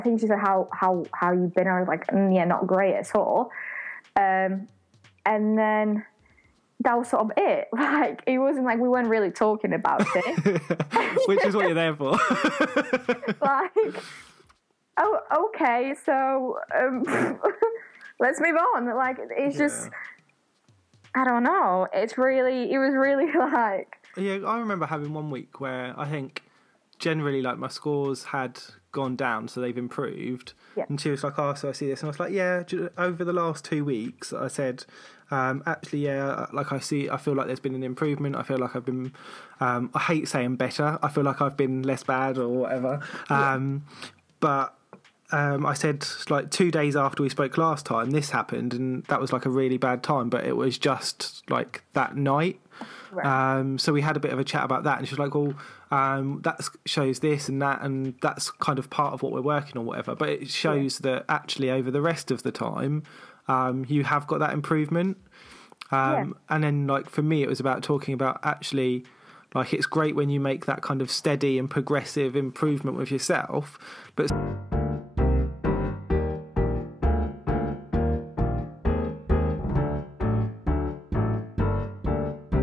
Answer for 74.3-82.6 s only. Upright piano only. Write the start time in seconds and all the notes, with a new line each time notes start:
Already playing: G1 G2 D3 G3 A#3 F4
74.72 D2 D3 G3 A#3 F4
75.18 C2 C3 D#3 A#3 C4 G4
75.64 G1 G2 D#3 A#3 C4 G4
76.10 D#2 D#3 G3 A#3 G4
76.56 A#1 A#2 D#3 G3 A#3 G4
77.02 D2 D3 G#3 A#3 F4
77.47 D2 D3 G#3 A#3 F4
77.93 D#2 D#3 G3 A#3 F4
78.37 A#1 A#2 D#3 G3 A#3 F4
78.85 D#2 D#3 G#3 C4 G#4
79.30 D#2 D#3 G#3 C4 G#4
79.59 B1
79.64 C2
79.69 C#2
79.75 D2 D3 F#3 A3 D4 A4
80.20 A1 A2 F#3 A3 D4 A4
80.67 D2 D3 F#3 A3 D4 A4
81.14 A1 A2 F#3 A3 D4 A4
81.59 G1 G2 G3 A#3 D4 A4
82.06 D2 D3 G3 A#3 D4 A4
82.53 C2 C3 D3 G3 C4 G4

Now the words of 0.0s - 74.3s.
I think she said, "How how how you been?" I was like, mm, "Yeah, not great at all." Um, and then that was sort of it. Like it wasn't like we weren't really talking about it. which is what you're there for. like, oh, okay, so um, let's move on. Like it's just. I don't know. It's really, it was really like, yeah, I remember having one week where I think generally like my scores had gone down, so they've improved. Yeah. And she was like, "Oh, so I see this," and I was like, "Yeah." Over the last two weeks, I said, um, "Actually, yeah. Like I see, I feel like there's been an improvement. I feel like I've been. Um, I hate saying better. I feel like I've been less bad or whatever. Um, but." um, I said like two days after we spoke last time, this happened, and that was like a really bad time. But it was just like that night. Right. Um, so we had a bit of a chat about that, and she was like, "Well, um, that shows this and that, and that's kind of part of what we're working on, whatever." But it shows that actually over the rest of the time, um, you have got that improvement. Um, And then, like for me, it was about talking about actually, like it's great when you make that kind of steady and progressive improvement with yourself, but